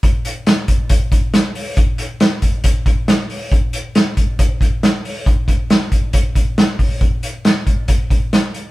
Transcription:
\new DrumStaff \with { instrumentName = "Drums" } \drummode { \time 4/4 \tempo 4 = 138 <hh bd>8 hh8 <hh sn>8 <hh bd>8 <hh bd>8 <hh bd>8 <hh sn>8 hho8 | <hh bd>8 hh8 <hh sn>8 <hh bd>8 <hh bd>8 <hh bd>8 <hh sn>8 hho8 | <hh bd>8 hh8 <hh sn>8 <hh bd>8 <hh bd>8 <hh bd>8 <hh sn>8 hho8 | <hh bd>8 <hh bd>8 <hh sn>8 <hh bd>8 <hh bd>8 <hh bd>8 <hh sn>8 <hho bd>8 |
<hh bd>8 hh8 <hh sn>8 <hh bd>8 <hh bd>8 <hh bd>8 <hh sn>8 hh8 | }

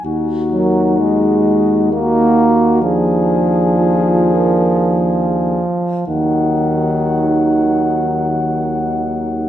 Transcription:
<<
  \new Staff \with { instrumentName = "French horn section" } { \time 3/4 \key ees \minor \tempo 4 = 54 ges'8 bes'8 aes'4 ges'4 | aes'4 f'8 bes'8 aes'8 r8 | ees'2. | }
  \new Staff \with { instrumentName = "Flugelhorn" } { \time 3/4 \key ees \minor ges'2 ges'4 | aes'2~ aes'8 r8 | ges''2. | }
  \new Staff \with { instrumentName = "Euphonium" } { \time 3/4 \key ees \minor ees'2 ees'4 | d'2~ d'8 r8 | ges2. | }
  \new Staff \with { instrumentName = "Trombone" } { \clef bass \time 3/4 \key ees \minor r8 ges8 aes4 bes4 | f2. | ees2. | }
  \new Staff \with { instrumentName = "Tuba" } { \clef bass \time 3/4 \key ees \minor ees,2.~ | ees,2~ ees,8 r8 | ees,2. | }
>>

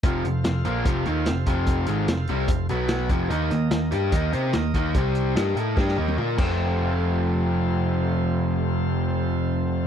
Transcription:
<<
  \new Staff \with { instrumentName = "Tonewheel organ" } { \time 4/4 \key f \mixolydian \tempo 4 = 146 <f' a' c'' f''>1~ | <f' a' c'' f''>2~ <f' a' c'' f''>8 <b fis' b' fis''>4 r8 | <bes ees' bes' ees''>1 | <g c' g' c''>4 <bes ees' bes' ees''>2~ <bes ees' bes' ees''>8 <c' f' a' c''>8~ |
<c' f' a' c''>1~ | <c' f' a' c''>1 | }
  \new Staff \with { instrumentName = "Overdriven electric guitar" } { \clef bass \time 4/4 \key f \mixolydian <f, c f>8 <f, c>8 <f, c>8 <bes, f bes>8 <f, c f>8 <ees bes ees'>8 <f, c>8 <f, c f>8~ | <f, c f>8 <aes, ees aes>8 <f, c>8 <c g c'>8 <f, c>8 <b, fis b>4 <f, c f>8 | <ees bes ees'>8 <ees bes>8 <ees bes>8 <g d' g'>8 <ees bes ees'>8 <c' g' c''>8 <ees bes>8 <ees bes ees'>8 | <c g c'>4 <g d' g'>8 <a e' a'>8 <g d' g'>8 <ees bes ees'>8 <bes f' bes'>8 <f, c f a c'>8~ |
<f, c f a c'>1~ | <f, c f a c'>1 | }
  \new Staff \with { instrumentName = "Picked electric bass" } { \clef bass \time 4/4 \key f \mixolydian f,,8 f,,8 f,,8 bes,,8 f,,8 ees,8 f,,8 f,,8~ | f,,8 aes,,8 f,,8 c,8 f,,8 b,,4 f,,8 | ees,8 ees,8 ees,8 g,8 ees,8 c8 ees,8 ees,8 | c,4 g,8 a,8 g,8 ees,8 bes,8 f,,8~ |
f,,1~ | f,,1 | }
  \new DrumStaff \with { instrumentName = "Drums" } \drummode { \time 4/4 <hh bd>8 hh8 <hh sn>8 hh8 <hh bd>8 hh8 <hh sn>8 <hh bd>8 | <hh bd>8 hh8 <hh sn>8 hh8 <hh bd>8 hh8 <hh sn>8 <hh bd>8 | hh8 <hh sn>8 <hh sn>8 hh8 <hh bd>8 hh8 <hh sn>8 <hh bd>8 | <hh bd>8 hh8 <hh sn>8 hh8 <bd sn>16 sn8 tommh16 toml8 <cymc bd>8 |
r4 r4 r4 r4 | r4 r4 r4 r4 | }
>>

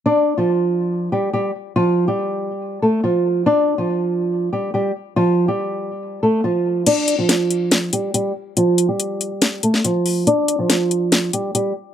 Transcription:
<<
  \new Staff \with { instrumentName = "Nylon-string guitar" } { \time 4/4 \key d \minor \tempo 4 = 141 <d' d''>8. <f f'>4.~ <f f'>16 <g g'>8 <g g'>8 r8 | <f f'>8. <g g'>4.~ <g g'>16 <a a'>8 <f f'>4 | <d' d''>8. <f f'>4.~ <f f'>16 <g g'>8 <g g'>8 r8 | <f f'>8. <g g'>4.~ <g g'>16 <a a'>8 <f f'>4 |
<d' d''>8. <f f'>4.~ <f f'>16 <g g'>8 <g g'>8 r8 | <f f'>8. <g g'>4.~ <g g'>16 <a a'>8 <f f'>4 | <d' d''>8. <f f'>4.~ <f f'>16 <g g'>8 <g g'>8 r8 | }
  \new DrumStaff \with { instrumentName = "Drums" } \drummode { \time 4/4 r4 r4 r4 r4 | r4 r4 r4 r4 | r4 r4 r4 r4 | r4 r4 r4 r4 |
<cymc hh>8 hh8 <hh sn>8 hh8 <hh sn>8 hh8 hh4 | hh8 hh8 hh8 hh8 <hh sn>8 hh16 sn16 hh8 hho8 | hh8 hh8 <hh sn>8 hh8 <hh sn>8 hh8 hh4 | }
>>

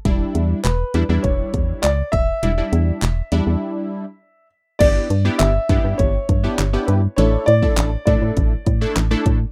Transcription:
<<
  \new Staff \with { instrumentName = "Grand piano" } { \time 4/4 \key e \dorian \tempo 4 = 101 r4 b'4 cis''4 d''8 e''8~ | e''2.~ e''8 r8 | d''4 e''4 cis''4. b'8 | cis''8 d''4 d''2 r8 | }
  \new Staff \with { instrumentName = "Analog polysynth" } { \time 4/4 \key e \dorian <g d' e'>4 r8 <g d' e'>16 <g d' e'>4~ <g d' e'>16 r4 | <g d' e'>16 <g d' e'>8. r8 <g d' e'>4~ <g d' e'>16 r4 r16 | <b d' e' g'>8 r16 <b d' e' g'>8 r16 <b d' e' g'>8. r8 <b d' e' g'>16 r16 <b d' e' g'>8 r16 | <a d' e' a'>8 r16 <a d' e' a'>8 r16 <a d' e' a'>8. r8 <a d' e' a'>16 r16 <a d' e' a'>8 r16 | }
  \new Staff \with { instrumentName = "FM bass" } { \clef bass \time 4/4 \key e \dorian e,,8 e,8 e,,8 e,16 e,16 e,,8 e,8 cis,8 dis,,8 | e,,8 e,8 e,,8 e,16 e,16 r2 | g,,8 g,8 g,,8 g,16 g,16 g,,8 g,8 g,,8 g,8 | a,,8 a,8 a,,8 a,16 a,16 a,,8 a,8 a,,8 a,8 | }
  \new DrumStaff \with { instrumentName = "Drums" } \drummode { \time 4/4 <hh bd>8 hh8 <hc hh>8 hh8 <hh bd>8 <hh bd>8 <hc hh>8 <hh bd>8 | hh8 hh8 <hc hh>8 hh8 r4 r4 | <cymc hh bd>8 hh8 <hc hh>8 <hh bd>8 <hh bd>8 <hh bd>8 <hc hh>8 hh8 | hh8 hh16 bd16 <hc hh>8 <hh bd>8 <hh bd>8 <hh bd>8 <hc hh>8 <hh bd>8 | }
>>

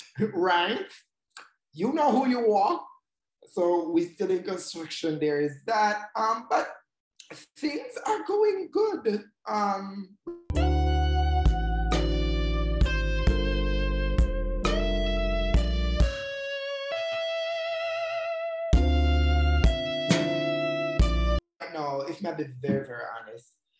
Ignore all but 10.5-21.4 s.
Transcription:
<<
  \new Staff \with { instrumentName = "Lead electric guitar" } { \time 6/8 \key g \mixolydian \tempo 4. = 44 fis''4. d''4 c''8~ | c''4. e''4 d''8 | cis''4 e''2 | \key d \minor f''4 e''4. d''8 | }
  \new Staff \with { instrumentName = "Tine electric piano" } { \time 6/8 \key g \mixolydian <d d' e' fis' c''>4 r8 <d d' e' fis' c''>4 r8 | <g d' f' a' bes'>4 r8 <g d' f' a' bes'>4 r8 | r2. | \key d \minor <d c' d' f' b' c''>4 r8 <d d' e' f' c''>4 r8 | }
  \new Staff \with { instrumentName = "Analog synth bass" } { \clef bass \time 6/8 \key g \mixolydian d,4 a,,4. gis,,8 | g,,4 e,,8 f,,4 bes,,8 | r2. | \key d \minor d,4 bes,,8 r4 bes,,8 | }
  \new DrumStaff \with { instrumentName = "Drums" } \drummode { \time 6/8 hh4 <hh bd>8 <hh ss>4 <hh bd>8 | <hh bd>4 <hh bd>8 <hh ss>4 <hh bd>8 | <cymc bd>4. r4. | <hh bd>4 <hh bd>8 <hh sn>4 <hh bd>8 | }
>>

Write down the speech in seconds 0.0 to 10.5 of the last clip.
right? You know who you are. So we're still in construction. There is that. Um, but things are going good. Um,